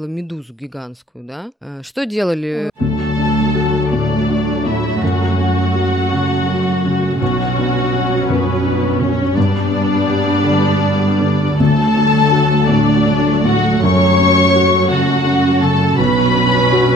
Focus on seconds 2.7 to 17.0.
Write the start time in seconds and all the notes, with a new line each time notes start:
2.79 D2 D3 F#3 A3 A4 A5
3.17 D4
3.55 F#4
3.92 A2 D4 A4 D5
4.30 D4 F#4
4.65 A2 D4 E4 E5
5.01 F#2 F#4 F#5
5.38 C#4
5.74 F#4
6.10 C#3 A4
6.48 C#4 F#4
6.84 C#3 C#4
7.20 B1 B2 F#3 C#4 F#4 F#5
7.56 B3 D4
7.92 F#4
8.27 F#2 B3 B4 C#5
8.65 D4 F#4
9.01 F#2 C#4 C#5
9.36 G2 G3 B3 D4 D5
9.71 D4
10.07 G4
10.43 D3 B4
10.81 D4 G4
11.21 D3 D4
11.59 D2 D3 F#3 A3 A4 A5
11.96 D4
12.32 F#4
12.68 A2 D4 A4 D5
13.05 D4 F#4
13.44 A2 D4 F#4 F#5
13.83 F#2 C#5 C#6
14.20 C#4
14.56 F#4
14.90 C#3 F#4 A4 F#5
15.26 C#4 F#4
15.61 C#3 C#4 A4 A5
15.98 B1 B2 F#3 C#4 B4 B5
16.35 D4
16.72 F#4